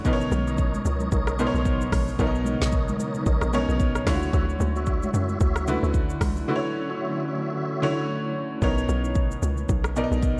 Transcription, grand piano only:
0.05 0.92 B2 loud
0.05 0.92 B3 medium
0.05 0.92 D#4 medium
0.05 0.92 A#4 medium
0.05 0.13 B4 medium
0.13 0.95 C#5 loud
1.39 2.05 B2 medium
1.39 2.05 B3 medium
1.39 2.05 D#4 medium
1.39 2.05 A#4 medium
1.39 1.47 C5 medium
1.47 2.09 C#5 loud
2.19 3.06 B2 medium
2.19 3.06 B3 medium
2.19 3.06 D#4 medium
2.19 3.06 A#4 medium
2.19 2.27 C#5 medium
2.27 3.10 D#5 loud
3.53 4.07 B2 medium
3.53 4.07 B3 medium
3.53 3.61 C#4 medium
3.53 4.07 A#4 medium
3.53 4.07 C#5 loud
3.60 4.10 D#4 medium
4.07 4.93 D3 loud
4.07 4.93 A3 medium
4.07 4.94 E4 medium
4.07 4.15 F4 medium
4.07 4.94 C#5 loud
4.14 4.97 F#4 medium
5.68 6.33 D3 loud
5.68 6.34 A3 medium
5.68 6.34 E4 medium
5.68 6.34 F#4 medium
5.68 6.34 B4 loud
6.48 7.34 D3 medium
6.48 7.35 A3 medium
6.48 7.35 E4 medium
6.48 7.35 F#4 medium
6.48 6.56 B4 medium
6.56 7.38 C#5 loud
7.82 8.48 D3 loud
7.82 8.48 A3 medium
7.82 8.48 E4 medium
7.82 8.48 F#4 medium
7.82 8.48 C#5 loud
8.62 9.49 B2 medium
8.62 9.49 B3 medium
8.62 9.49 D#4 medium
8.62 9.49 A#4 medium
8.62 9.49 C#5 loud
9.96 10.40 B2 medium
9.96 10.40 B3 medium
9.96 10.40 D#4 medium
9.96 10.40 A#4 medium
9.96 10.04 D5 medium
10.04 10.40 D#5 loud

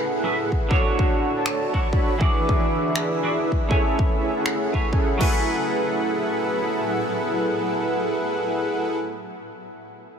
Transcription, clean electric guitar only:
0.00 0.22 A3 medium
0.00 0.21 C#4 medium
0.00 0.21 E4 medium
0.00 0.23 B4 loud
0.00 0.22 G#5 medium
0.23 0.37 F#3 medium
0.23 0.37 C#4 medium
0.23 0.37 E4 medium
0.23 0.37 G#4 medium
0.23 0.37 A4 medium
0.23 0.38 B4 medium
0.69 1.71 D3 medium
0.69 1.71 D4 medium
0.69 0.72 E4 medium
0.69 1.72 F#4 medium
0.73 1.73 C#5 loud
1.73 1.87 D3 medium
1.73 1.87 D4 medium
1.73 1.87 E4 medium
1.73 1.87 F#4 medium
1.73 1.88 C#5 medium
2.18 3.21 E3 loud
2.18 3.21 E4 medium
2.18 3.22 F#4 medium
2.18 3.22 G#4 medium
2.18 3.23 D5 loud
3.23 3.37 E3 medium
3.23 3.37 E4 medium
3.23 3.37 F#4 medium
3.23 3.37 G#4 medium
3.23 3.38 D5 medium
3.69 4.71 A3 loud
3.69 4.71 E4 medium
3.69 4.72 B4 medium
3.69 4.72 G#5 medium
3.73 4.73 C#5 loud
4.73 4.87 A3 medium
4.73 4.87 E4 medium
4.73 4.87 G#4 medium
4.73 4.87 B4 medium
4.73 4.88 C#5 medium
5.18 9.48 F#3 medium
5.18 9.49 C#4 medium
5.18 9.50 E4 medium
5.18 9.51 G#5 medium
5.23 9.53 A3 medium
5.23 9.54 B4 medium

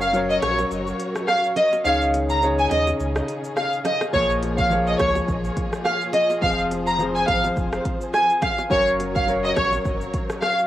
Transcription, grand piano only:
0.00 0.13 F#3 medium
0.00 0.14 C#4 medium
0.00 0.14 A#4 medium
0.00 0.15 C#5 medium
0.13 0.90 F#3 medium
0.13 0.91 C#4 medium
0.13 0.91 A#4 medium
0.13 0.92 C#5 medium
1.84 2.24 D#3 medium
1.84 2.24 C#4 medium
1.84 2.25 G#4 medium
1.84 2.25 C#5 medium
2.41 3.19 D#3 medium
2.41 3.19 C#4 medium
2.41 3.20 G#4 medium
2.41 3.20 C#5 medium
4.13 4.52 F3 medium
4.13 4.53 A#3 medium
4.13 4.53 G#4 medium
4.13 4.54 C#5 medium
4.70 5.48 F3 medium
4.70 5.48 A#3 medium
4.70 5.48 G#4 medium
4.70 5.49 C#5 medium
6.41 6.81 F3 medium
6.41 6.81 C4 medium
6.41 6.82 G#4 medium
6.41 6.82 C5 medium
6.98 7.76 F3 medium
6.98 7.76 C4 medium
6.98 7.77 G#4 medium
6.98 7.77 C5 medium
8.70 9.10 F#3 medium
8.70 9.10 C#4 medium
8.70 9.10 A#4 medium
8.70 9.11 C#5 medium
9.27 10.05 F#3 medium
9.27 10.05 C#4 medium
9.27 10.05 A#4 medium
9.27 10.06 C#5 medium

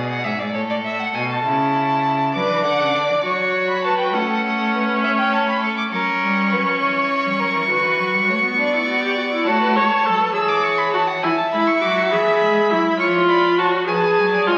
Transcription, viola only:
2.35 3.21 D4 medium
3.25 4.16 F#4 medium
4.14 5.91 C#4 medium
5.92 7.66 C#4 medium
7.69 8.57 F#4 medium
8.58 8.75 D4 medium
8.73 8.87 E4 medium
8.88 9.02 F#4 medium
9.03 9.17 G4 medium
9.17 9.23 F#4 medium
9.32 9.49 E4 medium
9.47 9.78 F#4 loud
9.76 10.07 C#5 medium
10.06 10.35 A4 loud
10.35 10.93 G#4 loud
10.94 11.02 F#4 medium
11.23 11.31 E4 loud
11.53 11.82 E4 loud
11.83 12.13 F#4 loud
12.12 12.72 G#4 loud
12.71 13.00 E4 loud
13.00 13.60 F4 loud
13.58 13.87 F#4 loud
13.88 14.49 G#4 loud
14.47 14.57 F4 loud

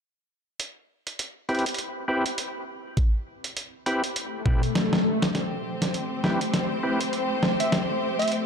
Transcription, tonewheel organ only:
1.49 1.65 C4 medium
1.49 1.65 E4 medium
1.49 1.65 G4 medium
1.49 1.65 B4 medium
2.08 2.24 C4 medium
2.08 2.24 E4 medium
2.08 2.24 G4 medium
2.08 2.24 B4 medium
3.86 4.03 C4 medium
3.86 4.03 E4 medium
3.86 4.03 G4 medium
3.86 4.03 B4 medium
4.46 4.62 C4 medium
4.46 4.62 E4 medium
4.46 4.62 G4 medium
4.46 4.62 B4 loud
6.24 6.40 C4 medium
6.24 6.40 E4 medium
6.24 6.40 G4 medium
6.24 6.40 B4 medium
6.83 7.00 C4 medium
6.83 7.00 E4 medium
6.83 7.00 G4 medium
6.83 7.00 B4 loud

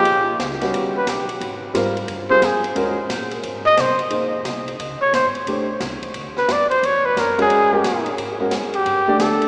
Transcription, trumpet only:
0.00 0.37 G4 loud
0.97 1.11 B4 medium
1.10 1.30 G4 medium
2.30 2.46 C5 loud
2.45 2.65 G#4 medium
3.66 3.82 D#5 loud
3.81 4.01 C5 medium
5.02 5.12 C#5 loud
5.15 5.27 C5 medium
6.38 6.54 B4 medium
6.52 6.70 D5 medium
6.70 6.87 C5 medium
6.86 7.07 C#5 medium
7.06 7.21 B4 medium
7.19 7.40 A#4 medium
7.42 8.16 G#4 medium
8.75 9.23 G4 medium
9.21 9.47 A4 medium

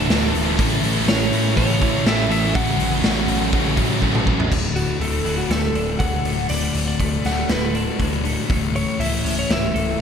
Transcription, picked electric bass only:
0.10 0.31 D1 loud
0.34 0.55 D1 loud
0.59 0.80 A1 loud
0.83 1.04 A1 medium
1.08 1.29 A1 medium
1.32 1.53 A1 loud
1.57 1.77 A1 loud
1.81 2.02 A1 medium
2.06 2.26 A1 loud
2.29 2.51 A1 loud
2.55 2.76 A1 loud
2.78 2.99 A1 medium
3.03 3.24 A1 medium
3.28 3.49 A1 loud
3.53 3.74 A1 medium
3.77 3.98 A1 medium
4.02 4.23 A1 medium
4.27 4.48 A1 medium
4.52 4.85 D1 medium
5.00 5.17 D1 medium
5.25 5.42 D1 medium
5.50 5.67 D1 medium
5.74 5.91 D1 medium
6.00 6.17 D1 medium
6.25 6.42 D1 medium
6.50 6.67 D1 medium
6.75 6.92 D1 medium
6.99 7.16 D1 medium
7.25 7.42 D1 medium
7.50 7.83 D1 medium
7.99 8.33 D1 medium
8.50 8.83 C#1 medium
8.99 9.16 C#1 medium
9.25 9.42 C#1 medium
9.50 9.67 C#1 loud
9.75 9.92 C#1 medium

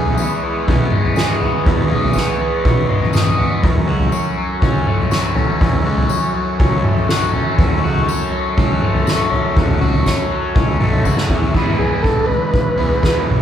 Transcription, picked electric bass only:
0.00 0.17 B1 medium
0.68 0.91 B1 medium
1.67 1.90 E2 loud
1.90 2.13 B1 loud
2.65 2.87 B1 loud
3.64 3.88 E2 loud
3.88 4.10 C#2 medium
4.63 4.85 C#2 medium
5.61 5.85 E2 loud
5.85 6.07 C#2 medium
6.60 6.82 C#2 medium
7.59 7.83 E2 loud
7.83 8.05 C#2 medium
8.58 8.80 C#2 loud
9.57 9.81 E2 loud
9.81 10.03 C#2 medium
10.56 10.78 C#2 loud
10.79 11.02 B1 medium
11.05 11.27 C#2 medium
11.30 11.52 E2 medium
11.54 11.77 E2 loud
12.77 12.89 E2 medium
13.03 13.26 E2 medium
13.27 13.41 B1 medium

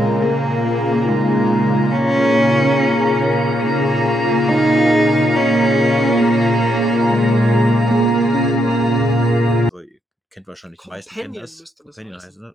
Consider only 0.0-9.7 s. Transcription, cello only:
0.00 0.25 G#3 medium
0.23 1.10 A#3 medium
1.09 1.93 G#3 medium
1.92 3.20 C#4 medium
3.60 4.50 A#3 medium
4.49 5.38 D#4 medium
5.36 6.22 C#4 medium
6.20 7.09 A#3 medium
7.08 7.93 G#3 medium

